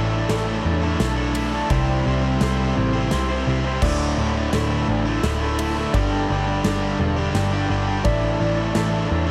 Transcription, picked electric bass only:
0.00 0.24 A1 loud
0.29 0.60 A1 loud
0.65 0.95 E2 loud
1.00 1.61 B1 loud
1.70 2.01 C2 loud
2.06 2.37 C2 medium
2.41 2.72 C2 loud
2.77 3.07 A1 loud
3.12 3.43 C2 loud
3.47 3.78 C2 medium
3.82 4.13 D1 loud
4.18 4.48 D1 medium
4.53 4.83 D1 loud
4.88 5.19 A1 loud
5.23 5.84 D1 loud
5.94 6.24 G1 loud
6.30 6.60 G1 loud
6.64 6.95 G1 loud
6.99 7.30 E1 loud
7.34 7.65 G1 loud
7.70 8.00 G1 loud
8.05 8.35 A1 loud
8.40 8.71 A1 medium
8.75 9.06 A1 loud
9.11 9.31 E2 loud

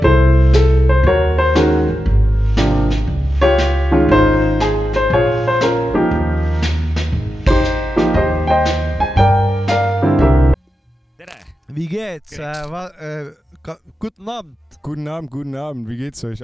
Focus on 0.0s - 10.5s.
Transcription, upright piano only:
0.04 1.01 E4 medium
0.04 0.53 A4 medium
0.04 0.55 C5 medium
0.55 0.88 A4 medium
0.89 1.06 C5 medium
1.07 1.54 F#4 medium
1.07 1.56 A#4 medium
1.07 1.40 C#5 medium
1.38 1.56 C5 medium
1.55 1.85 D#3 medium
1.55 1.85 G#3 medium
1.55 1.85 C#4 medium
1.55 1.85 F#4 medium
1.55 2.54 A#4 medium
2.57 2.87 C3 medium
2.57 2.87 F3 soft
2.57 2.87 A#3 soft
2.57 2.87 D4 medium
3.41 3.91 F4 medium
3.41 4.39 G4 medium
3.41 4.11 C#5 loud
3.91 4.56 D#3 medium
3.91 4.56 G#3 medium
3.91 4.56 C#4 medium
3.91 4.10 F4 medium
4.11 5.08 D#4 medium
4.11 5.08 F4 medium
4.11 4.62 C5 loud
4.61 4.95 G#4 medium
4.96 5.12 C5 medium
5.13 5.61 F4 medium
5.13 6.09 G#4 medium
5.13 5.43 C#5 medium
5.47 5.63 C5 medium
5.62 6.59 C#4 soft
5.62 6.59 F4 medium
5.62 6.59 A#4 medium
5.94 6.59 F3 medium
5.94 6.59 A#3 medium
5.94 6.59 D#4 medium
5.94 6.59 G4 medium
7.47 7.95 D#4 medium
7.47 7.96 G4 medium
7.47 8.11 C5 medium
7.96 8.12 F3 medium
7.96 8.12 A#3 medium
7.96 8.13 D#4 medium
7.96 8.13 G4 medium
8.15 9.14 G4 medium
8.15 8.48 C5 medium
8.15 8.22 D#5 medium
8.47 9.13 C5 medium
8.47 9.13 D#5 medium
8.47 9.00 G5 medium
9.00 9.16 G#5 medium
9.17 9.69 A#4 medium
9.17 9.69 D5 medium
9.17 9.69 G5 medium
9.68 10.16 A#4 medium
9.68 10.16 D5 medium
9.68 10.20 F5 medium
10.02 10.54 D3 medium
10.02 10.54 G3 medium
10.02 10.54 C4 medium
10.02 10.53 E4 medium
10.20 10.53 G4 medium
10.20 10.54 A#4 medium
10.20 10.28 E5 medium

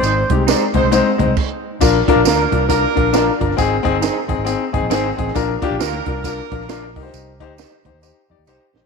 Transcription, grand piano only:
0.00 0.19 G#3 medium
0.00 0.20 C4 medium
0.00 0.20 D#4 medium
0.00 0.23 C5 medium
0.30 0.41 G#3 medium
0.30 0.41 C4 medium
0.30 0.42 D#4 medium
0.30 0.42 G4 medium
0.47 0.65 G#3 medium
0.47 0.65 C4 medium
0.47 0.65 D#4 medium
0.47 0.65 D5 medium
0.74 0.85 G#3 medium
0.74 0.86 C4 medium
0.74 0.86 D#4 medium
0.74 0.86 C5 loud
0.91 1.09 G#3 loud
0.91 1.09 C4 medium
0.91 1.09 D#4 loud
0.91 1.10 C5 loud
1.18 1.30 G#3 medium
1.18 1.30 C4 medium
1.18 1.30 D#4 medium
1.18 1.31 C5 medium
1.81 1.98 D4 loud
1.81 1.98 F4 loud
1.81 1.98 A#4 loud
2.08 2.19 D4 loud
2.08 2.19 F4 loud
2.08 2.19 A#4 loud
2.26 2.43 F4 medium
2.26 2.43 A#4 loud
2.51 2.63 D4 medium
2.51 2.63 F4 medium
2.51 2.63 A#4 medium
2.69 2.86 D4 loud
2.69 2.86 F4 medium
2.69 2.87 A#4 loud
2.95 3.07 D4 medium
2.95 3.07 F4 medium
2.95 3.08 A#4 loud
3.13 3.30 D4 loud
3.13 3.31 F4 loud
3.13 3.31 A#4 loud
3.40 3.51 D4 medium
3.40 3.52 F4 medium
3.40 3.52 A#4 loud
3.57 3.74 C4 loud
3.57 3.75 D#4 loud
3.57 3.75 G#4 loud
3.83 3.95 C4 loud
3.83 3.95 D#4 loud
3.83 3.96 G#4 loud
4.00 4.18 C4 medium
4.00 4.19 D#4 medium
4.00 4.19 G#4 loud
4.28 4.40 C4 medium
4.28 4.40 D#4 medium
4.28 4.40 G#4 loud
4.45 4.63 C4 loud
4.45 4.63 D#4 medium
4.45 4.64 G#4 loud
4.73 4.84 C4 medium
4.73 4.85 D#4 medium
4.73 4.85 G#4 loud
4.73 4.90 D#5 medium
4.90 5.08 C4 loud
4.90 5.08 D#4 loud
4.90 5.08 G#4 loud
4.90 5.32 G#5 medium
5.17 5.29 C4 medium
5.17 5.29 D#4 medium
5.17 5.29 G#4 loud
5.35 5.52 D4 loud
5.35 5.53 F4 loud
5.35 5.53 A#4 loud
5.62 5.73 D4 loud
5.62 5.74 F4 loud
5.62 5.74 G4 loud
5.79 5.97 D4 medium
5.79 5.97 F4 medium
5.79 5.98 A#4 medium
6.07 6.18 D4 medium
6.07 6.18 F4 medium
6.07 6.19 A#4 medium
6.24 6.42 D4 loud
6.24 6.42 F4 medium
6.24 6.42 A#4 loud
6.51 6.62 D4 medium
6.51 6.63 F4 medium
6.51 6.63 A#4 loud
6.69 6.86 D4 loud
6.69 6.86 F4 loud
6.69 6.87 A#4 loud
6.96 7.30 D#4 loud
6.96 7.30 G4 medium
6.96 7.01 A#4 medium
7.03 7.33 C5 loud
7.40 7.52 D#4 loud
7.40 7.52 G4 loud
7.40 7.52 C5 loud
7.58 7.75 D#4 medium
7.58 7.76 G4 medium
7.58 7.76 C5 loud
7.85 7.96 D#4 medium
7.85 7.97 G4 medium
7.85 7.97 C5 loud
8.02 8.20 D#4 medium
8.02 8.20 G4 medium
8.02 8.20 C5 medium
8.30 8.41 D#4 medium
8.30 8.41 G4 medium
8.30 8.42 D5 loud
8.47 8.64 D#4 loud
8.47 8.65 G4 loud
8.47 8.65 C5 loud
8.75 8.86 D#4 medium
8.75 8.86 G4 medium
8.75 8.86 C5 medium

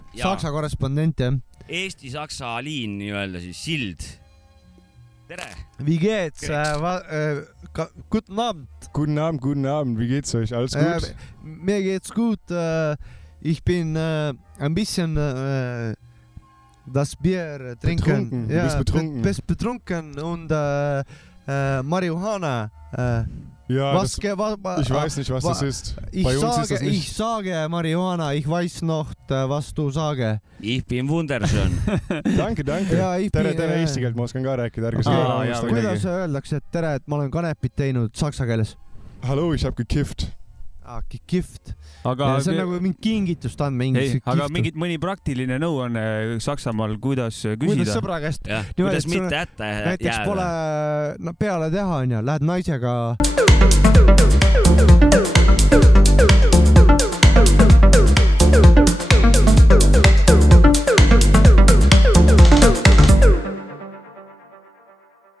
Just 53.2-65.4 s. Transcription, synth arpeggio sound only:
53.61 53.63 G3 loud
53.84 53.89 A3 medium
54.08 54.10 G3 loud
54.42 54.47 G3 medium
54.65 54.73 F3 medium
54.89 54.94 F3 loud
55.02 55.08 D4 loud
55.12 55.17 G3 medium
55.35 55.40 F3 medium
55.48 55.51 G3 medium
55.72 55.76 D4 medium
55.95 55.98 G3 loud
56.29 56.34 G3 medium
56.53 56.60 F3 medium
56.76 56.81 F3 loud
56.89 56.95 D4 loud
57.36 57.40 A#3 loud
57.59 57.63 A3 medium
57.83 57.85 G3 loud
58.17 58.22 G3 medium
58.40 58.48 F3 medium
58.64 58.69 F3 loud
58.77 58.83 D4 loud
59.24 59.28 A#3 loud
59.47 59.51 A3 medium
59.70 59.73 G3 loud
60.04 60.09 G3 medium
60.28 60.35 F3 medium
60.51 60.56 F3 loud
60.64 60.70 D4 loud
61.11 61.15 A#3 loud
61.34 61.38 A3 medium
61.58 61.60 G3 loud
61.92 61.97 G3 medium
62.15 62.23 F3 medium
62.39 62.44 F3 loud
62.52 62.58 D4 loud
62.62 62.70 A#3 loud
62.85 62.91 G3 loud
62.98 63.01 D3 medium
63.09 63.31 G3 medium

